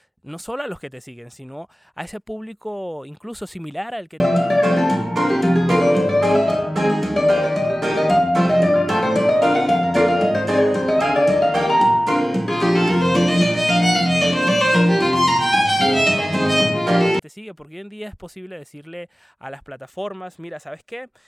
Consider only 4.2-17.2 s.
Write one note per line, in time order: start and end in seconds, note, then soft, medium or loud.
4.20 4.34 F2 medium
4.20 4.36 F4 medium
4.20 4.37 E5 medium
4.25 4.37 C4 medium
4.36 4.72 C2 medium
4.36 4.87 A2 medium
4.36 4.50 F5 loud
4.50 4.63 D5 loud
4.62 4.76 F3 medium
4.62 4.77 G3 medium
4.62 4.72 A3 medium
4.62 4.77 C4 medium
4.62 4.72 F4 medium
4.62 4.75 F4 medium
4.62 4.76 C5 medium
4.62 4.72 C5 loud
4.62 4.73 G5 loud
4.76 4.90 C4 medium
4.76 4.89 F4 medium
4.76 4.90 A4 medium
4.90 5.26 A#1 loud
4.90 5.40 A#2 loud
4.90 5.30 A#4 medium
5.16 5.29 D3 medium
5.16 5.30 A#3 medium
5.16 5.30 C4 medium
5.16 5.25 D4 medium
5.16 5.28 F4 medium
5.16 5.25 A#4 medium
5.16 5.26 F5 loud
5.16 5.26 C6 loud
5.29 5.43 C4 soft
5.29 5.42 F4 medium
5.29 5.42 G4 medium
5.42 5.79 F1 medium
5.42 5.93 F2 medium
5.42 5.56 F4 medium
5.55 5.69 G#4 medium
5.69 5.95 D3 medium
5.69 5.95 A#3 medium
5.69 5.96 C4 medium
5.69 5.78 D4 medium
5.69 5.96 F4 loud
5.69 5.79 A#4 medium
5.69 5.81 B4 medium
5.69 5.79 F5 medium
5.69 5.79 C6 loud
5.81 5.95 D5 loud
5.94 6.31 G#1 loud
5.94 6.47 G#2 medium
5.94 6.08 C5 medium
6.09 6.22 D5 medium
6.22 6.36 G#3 medium
6.22 6.32 C4 medium
6.22 6.36 C4 medium
6.22 6.37 D#4 medium
6.22 6.32 G#4 loud
6.22 6.36 G#4 loud
6.22 6.35 D#5 loud
6.22 6.32 D#5 medium
6.22 6.32 G#5 loud
6.35 6.50 D#4 medium
6.35 6.49 G#4 medium
6.35 6.47 E5 loud
6.48 6.85 D#2 medium
6.48 7.00 D#3 medium
6.48 6.56 D#5 medium
6.76 6.89 G#3 medium
6.76 6.85 C4 medium
6.76 6.90 C4 medium
6.76 6.90 D#4 medium
6.76 6.85 G#4 loud
6.76 6.88 G#4 medium
6.76 6.85 D#5 loud
6.76 6.86 G#5 loud
6.90 7.04 D#4 medium
6.90 7.02 G#4 medium
7.02 7.38 D#2 loud
7.02 7.27 D#3 medium
7.16 7.29 D5 loud
7.29 7.42 D#3 medium
7.29 7.38 A#3 loud
7.29 7.43 A#3 medium
7.29 7.43 D#4 medium
7.29 7.38 G4 loud
7.29 7.42 G4 medium
7.29 7.43 C5 medium
7.29 7.39 D#5 medium
7.29 7.39 G5 loud
7.43 7.57 D#4 soft
7.43 7.56 G4 medium
7.43 7.56 D5 loud
7.56 7.92 A#1 medium
7.56 8.07 A#2 medium
7.56 7.69 D#5 loud
7.70 7.82 G4 medium
7.82 7.95 D#3 medium
7.82 7.92 A#3 medium
7.82 7.96 A#3 medium
7.82 7.96 D#4 medium
7.82 7.92 G4 loud
7.82 7.95 G4 loud
7.82 7.96 A#4 medium
7.82 7.92 D#5 loud
7.82 7.92 G5 loud
7.96 8.10 D#4 soft
7.96 8.09 G4 medium
7.96 8.09 D#5 loud
8.09 8.27 F2 loud
8.09 8.60 F2 loud
8.09 8.47 F5 loud
8.35 8.58 F1 medium
8.35 8.48 F3 medium
8.35 8.49 G3 medium
8.35 8.45 A3 medium
8.35 8.49 C4 medium
8.35 8.45 F4 medium
8.35 8.47 F4 medium
8.35 8.45 C5 loud
8.35 8.45 G5 loud
8.48 8.63 C4 medium
8.48 8.61 F4 medium
8.48 8.62 D#5 loud
8.62 8.85 G1 medium
8.62 8.87 G2 medium
8.62 8.76 D5 medium
8.75 8.88 F4 medium
8.88 9.11 A1 medium
8.88 9.14 A2 loud
8.88 8.98 A3 medium
8.88 8.98 F4 loud
8.88 9.02 A4 medium
8.88 8.98 C5 loud
8.88 8.98 G5 loud
9.02 9.15 C5 loud
9.15 9.51 A#1 medium
9.15 9.66 A#2 medium
9.15 9.28 D5 medium
9.29 9.41 D#5 loud
9.42 9.67 D3 medium
9.42 9.68 A#3 medium
9.42 9.68 C4 medium
9.42 9.51 D4 loud
9.42 9.68 F4 loud
9.42 9.51 A#4 medium
9.42 9.55 F5 medium
9.42 9.52 F5 loud
9.42 9.52 C6 medium
9.55 9.68 F#5 loud
9.68 10.04 F2 medium
9.68 10.19 F2 medium
9.68 9.82 F5 loud
9.83 9.95 A#4 medium
9.94 10.08 D3 medium
9.94 10.08 A#3 medium
9.94 10.09 C4 medium
9.94 10.04 D4 medium
9.94 10.07 F4 medium
9.94 10.05 A#4 medium
9.94 10.08 D5 loud
9.94 10.05 F5 loud
9.94 10.05 C6 loud
10.08 10.22 C4 soft
10.08 10.21 F4 medium
10.08 10.21 F5 loud
10.21 10.57 G#1 loud
10.21 10.72 G#2 loud
10.21 10.35 D#5 medium
10.35 10.43 C5 loud
10.47 10.73 G#3 medium
10.47 10.74 C4 medium
10.47 10.58 C4 medium
10.47 10.74 D#4 medium
10.47 10.58 G#4 medium
10.47 10.74 G#4 loud
10.47 10.62 D5 medium
10.47 10.58 D#5 loud
10.47 10.58 G#5 loud
10.62 10.75 B4 medium
10.74 11.11 D#2 medium
10.74 11.00 C3 medium
10.74 10.88 C5 loud
10.88 11.02 D#5 loud
11.00 11.26 D3 medium
11.00 11.10 C4 medium
11.00 11.11 G#4 loud
11.00 11.11 D#5 loud
11.00 11.15 F5 loud
11.00 11.11 G#5 loud
11.16 11.28 D5 loud
11.27 11.64 D#2 loud
11.27 11.53 D#3 loud
11.27 11.42 D#5 medium
11.42 11.55 F5 loud
11.54 11.80 D#3 medium
11.54 11.64 A#3 medium
11.54 11.80 A#3 medium
11.54 11.81 D#4 medium
11.54 11.64 G4 medium
11.54 11.81 G4 medium
11.54 11.64 D#5 medium
11.54 11.64 G5 loud
11.54 11.68 G5 loud
11.69 12.25 A#5 loud
11.81 12.17 A#1 medium
11.81 12.32 A#2 loud
12.07 12.33 D3 medium
12.07 12.33 A#3 loud
12.07 12.34 C4 loud
12.07 12.17 D4 medium
12.07 12.34 F4 loud
12.07 12.17 A#4 medium
12.07 12.17 F5 loud
12.07 12.17 C6 loud
12.34 12.70 A#1 medium
12.34 12.85 A#2 medium
12.48 12.63 F4 medium
12.48 12.61 G#4 loud
12.60 12.86 F3 medium
12.60 12.87 A#3 medium
12.60 12.87 D4 medium
12.60 12.87 F4 medium
12.60 12.75 G4 medium
12.60 12.77 G4 medium
12.75 12.80 F4 medium
12.75 12.90 A4 medium
12.87 13.23 F1 medium
12.87 13.38 F2 medium
12.87 13.06 F4 medium
12.87 13.02 A#4 medium
13.01 13.17 C5 medium
13.14 13.27 F3 medium
13.14 13.28 A#3 loud
13.14 13.28 D4 medium
13.14 13.26 F4 medium
13.14 13.30 D5 medium
13.27 13.41 D4 soft
13.27 13.40 F4 medium
13.27 13.43 D#5 loud
13.40 13.76 A#1 loud
13.40 13.92 A#2 loud
13.40 13.54 D5 medium
13.55 13.70 D#5 medium
13.68 13.93 F3 medium
13.68 13.93 A#3 medium
13.68 13.94 D4 medium
13.68 13.94 F4 medium
13.68 13.80 F5 medium
13.81 13.96 F#5 loud
13.94 14.30 F1 medium
13.94 14.45 F2 medium
13.94 14.07 F5 medium
14.07 14.22 D#5 loud
14.20 14.46 F3 medium
14.20 14.46 A#3 medium
14.20 14.47 D4 medium
14.20 14.47 F4 medium
14.20 14.34 D5 medium
14.34 14.49 C5 medium
14.47 14.83 A#1 medium
14.47 14.98 A#2 medium
14.47 14.62 D5 medium
14.61 14.76 C5 loud
14.73 14.87 F3 medium
14.73 14.87 A#3 medium
14.73 14.88 D4 medium
14.73 14.86 F4 loud
14.73 14.87 A#4 medium
14.87 15.01 D4 soft
14.87 15.00 F4 medium
14.87 15.00 G4 medium
15.00 15.36 F1 medium
15.00 15.26 C3 medium
15.00 15.09 F4 medium
15.14 15.29 C6 loud
15.27 15.53 A#2 medium
15.27 15.40 A#5 loud
15.40 15.54 G5 loud
15.52 15.71 G#1 medium
15.52 16.05 G#2 loud
15.52 15.66 G#5 loud
15.67 15.82 G5 loud
15.79 16.03 F1 medium
15.79 15.93 G#3 medium
15.79 15.94 C4 medium
15.79 15.94 D#4 medium
15.79 15.91 G#4 medium
15.79 15.93 F5 medium
15.92 16.07 D#4 medium
15.92 16.06 G#4 medium
15.92 16.08 E5 loud
16.06 16.30 G1 medium
16.06 16.58 D#3 medium
16.06 16.19 D#5 loud
16.20 16.35 G#4 medium
16.33 16.56 G#1 medium
16.33 16.59 G#3 medium
16.33 16.59 C4 medium
16.33 16.59 D#4 medium
16.33 16.60 G#4 medium
16.33 16.46 C5 medium
16.47 16.59 D#5 loud
16.60 16.96 A#1 medium
16.60 17.11 A#2 medium
16.74 16.88 F4 medium
16.87 17.00 F3 medium
16.87 16.96 A#3 medium
16.87 17.01 A#3 medium
16.87 17.01 D4 medium
16.87 16.96 F4 medium
16.87 16.99 F4 loud
16.87 17.02 G4 medium
16.87 16.96 D5 loud
16.87 16.97 A#5 medium
17.01 17.14 D4 soft
17.01 17.13 F4 medium
17.01 17.16 A4 medium
17.14 17.19 F1 medium
17.14 17.19 F2 medium
17.14 17.19 A#4 medium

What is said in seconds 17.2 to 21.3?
te sigue, porque hoy en día es posible decirle a las plataformas, mira, ¿sabes qué?